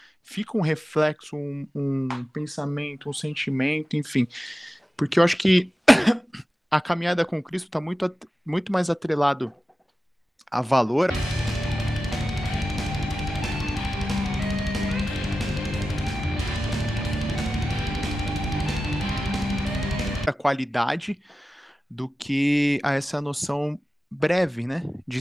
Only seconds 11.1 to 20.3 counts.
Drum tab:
CC |x---x---x---x---|x---x---x---x---|x---x---x---x---|x---x---x-------|
SD |----o-------o---|----o-------o---|----o-------o---|----o-------o---|
FT |----------------|----------------|----------------|--------------o-|
BD |oooooooooooooooo|oooooooooooooooo|oooooooooooooooo|ooooooooooooo---|

CC |x---x---x---x---|x---x---x---x---|x---x---x---x---|
SD |----o-------o---|----o-------o---|----o-------o---|
FT |----------------|----------------|----------------|
BD |oooooooooooooooo|oooooooooooooooo|oooooooooooooooo|